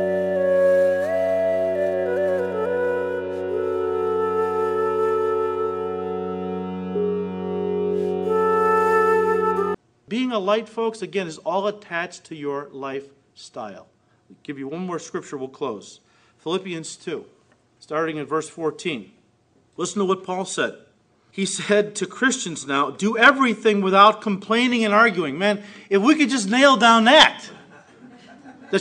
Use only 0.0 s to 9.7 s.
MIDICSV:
0, 0, Header, 1, 4, 480
1, 0, Start_track
1, 0, Key_signature, 3, "minor"
1, 0, Tempo, 500000
1, 9355, End_track
2, 0, Start_track
2, 0, Title_t, "Xiao"
2, 0, Program_c, 0, 77
2, 0, Note_on_c, 0, 74, 76
2, 347, Note_on_c, 0, 73, 89
2, 361, Note_off_c, 0, 74, 0
2, 1042, Note_on_c, 0, 76, 75
2, 1057, Note_off_c, 0, 73, 0
2, 1685, Note_on_c, 0, 74, 80
2, 1699, Note_off_c, 0, 76, 0
2, 1791, Note_off_c, 0, 74, 0
2, 1791, Note_on_c, 0, 74, 57
2, 1851, Note_on_c, 0, 73, 72
2, 1865, Note_off_c, 0, 74, 0
2, 1978, Note_on_c, 0, 71, 71
2, 1993, Note_off_c, 0, 73, 0
2, 2082, Note_on_c, 0, 74, 77
2, 2096, Note_off_c, 0, 71, 0
2, 2191, Note_on_c, 0, 73, 69
2, 2206, Note_off_c, 0, 74, 0
2, 2293, Note_on_c, 0, 71, 70
2, 2307, Note_off_c, 0, 73, 0
2, 2354, Note_off_c, 0, 71, 0
2, 2354, Note_on_c, 0, 71, 47
2, 2423, Note_on_c, 0, 69, 73
2, 2437, Note_off_c, 0, 71, 0
2, 2548, Note_on_c, 0, 71, 75
2, 2563, Note_off_c, 0, 69, 0
2, 3067, Note_off_c, 0, 71, 0
2, 3352, Note_on_c, 0, 69, 76
2, 6343, Note_off_c, 0, 69, 0
2, 7913, Note_on_c, 0, 69, 106
2, 9122, Note_off_c, 0, 69, 0
2, 9181, Note_on_c, 0, 68, 87
2, 9355, Note_off_c, 0, 68, 0
2, 9355, End_track
3, 0, Start_track
3, 0, Title_t, "Singing bowl"
3, 0, Program_c, 1, 14
3, 6676, Note_on_c, 1, 68, 43
3, 9355, Note_off_c, 1, 68, 0
3, 9355, End_track
4, 0, Start_track
4, 0, Title_t, "Harmonium"
4, 0, Program_c, 2, 20
4, 0, Note_on_c, 2, 42, 60
4, 9355, Note_off_c, 2, 42, 0
4, 9355, End_track
0, 0, End_of_file